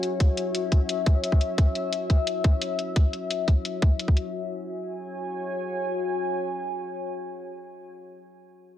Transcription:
Already playing: F#4 C#5 E5
0.03 closed hi-hat
0.20 kick, closed hi-hat
0.37 closed hi-hat
0.55 closed hi-hat
0.72 kick, closed hi-hat
0.89 closed hi-hat
1.06 kick, closed hi-hat
1.24 closed hi-hat
1.32 kick
1.41 closed hi-hat
1.58 kick, closed hi-hat
1.75 closed hi-hat
1.93 closed hi-hat
2.10 kick, closed hi-hat
2.27 closed hi-hat
2.44 kick, closed hi-hat
2.62 closed hi-hat
2.79 closed hi-hat
2.96 kick, closed hi-hat
3.13 closed hi-hat
3.31 closed hi-hat
3.48 kick, closed hi-hat
3.65 closed hi-hat
3.82 kick, closed hi-hat
3.99 closed hi-hat
4.08 kick
4.17 closed hi-hat
4.34 F#4 C#5 G#5

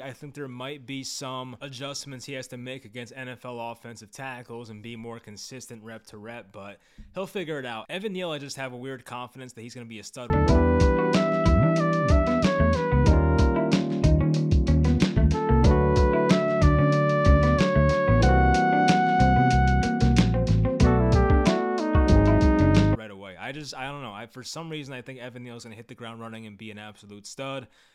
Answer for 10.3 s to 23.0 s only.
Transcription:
Already playing: D2 F#3 A3 B3 D4 E4 A4
10.33 D4, floor tom
10.46 E2 E3 G3 E4, kick, closed hi-hat
10.50 B3 D4 B4
10.55 G4
10.80 muted clean electric guitar stroke, kick, closed hi-hat
10.99 F#4
11.13 E5, muted clean electric guitar stroke, snare, closed hi-hat
11.32 snare
11.46 E2 E4, kick, closed hi-hat
11.63 E3 D4
11.76 D5, muted clean electric guitar stroke, closed hi-hat
11.93 closed hi-hat
12.08 E2 D4 E5, kick, closed hi-hat
12.27 B3, snare, closed hi-hat
12.42 C#5, muted fingered electric bass stroke, snare, closed hi-hat
12.60 E2 A3
12.73 B4, muted clean electric guitar stroke, snare, closed hi-hat
12.92 C#2 B3
13.04 D#2 D#3 G3 D#4 A#4, kick, closed hi-hat
13.09 A#3 C#4
13.13 F4
13.38 muted clean electric guitar stroke, kick, closed hi-hat
13.56 E4
13.72 muted clean electric guitar stroke, snare, closed hi-hat
13.90 snare
14.04 D#2 D#4, kick, closed hi-hat
14.21 D#3 C#4
14.34 muted clean electric guitar stroke, closed hi-hat
14.51 kick, closed hi-hat
14.67 D#2 C#4, closed hi-hat
14.84 B3, snare, closed hi-hat
15.00 muted fingered electric bass stroke, snare, closed hi-hat
15.16 D#2 A3, kick
15.31 A4, muted clean electric guitar stroke, snare, closed hi-hat
15.49 C2 A#3
15.62 D2 D3 F#3 D4 B4, kick, closed hi-hat
15.66 A3 D4
15.71 F#4
15.96 muted clean electric guitar stroke, kick, closed hi-hat
16.13 E4
16.29 E5, muted clean electric guitar stroke, snare, closed hi-hat
16.48 snare
16.61 D2 D4 D5, kick, closed hi-hat
16.79 D3 C#4
16.92 muted clean electric guitar stroke, closed hi-hat
17.09 closed hi-hat
17.25 D2 C#4, kick, closed hi-hat
17.43 B3, snare, closed hi-hat
17.59 C#5, muted fingered electric bass stroke, snare, closed hi-hat
17.76 D2 A3
17.89 muted clean electric guitar stroke, snare, closed hi-hat
18.08 A1 B3
18.20 C2 E3 G3 C4 F#5, closed hi-hat
18.24 A#3 C4
18.29 F#4
18.54 muted clean electric guitar stroke, closed hi-hat
18.73 D4
18.88 muted clean electric guitar stroke, snare, closed hi-hat
19.07 snare
19.20 C2 C4, closed hi-hat
19.36 C3 B3
19.50 C2, muted clean electric guitar stroke, closed hi-hat
19.67 closed hi-hat
19.83 A#3, muted fingered electric bass stroke, closed hi-hat
20.00 C2 A#3, snare, closed hi-hat
20.16 A#1, snare, closed hi-hat
20.34 C4
20.47 A1, muted clean electric guitar stroke, snare, closed hi-hat
20.65 C4
20.80 B1 A3 B3 F#4, kick, closed hi-hat
20.85 A4 D5
21.00 E4
21.12 G4, muted clean electric guitar stroke, kick, closed hi-hat
21.30 D4, kick
21.46 E4 F#4, snare, closed hi-hat
21.78 D#4, muted clean electric guitar stroke, closed hi-hat
21.95 F#4, kick
22.07 G#1 F#3 G#3, kick, closed hi-hat
22.11 C4 D#4
22.16 G#4
22.26 E4, closed hi-hat
22.41 muted fingered electric bass stroke, muted clean electric guitar stroke, kick, closed hi-hat
22.59 F#1 D4, closed hi-hat
22.74 G#1, snare, closed hi-hat

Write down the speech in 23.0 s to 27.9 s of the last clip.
right away. I just, I don't know. I, for some reason, I think Evan Neal is going to hit the ground running and be an absolute stud.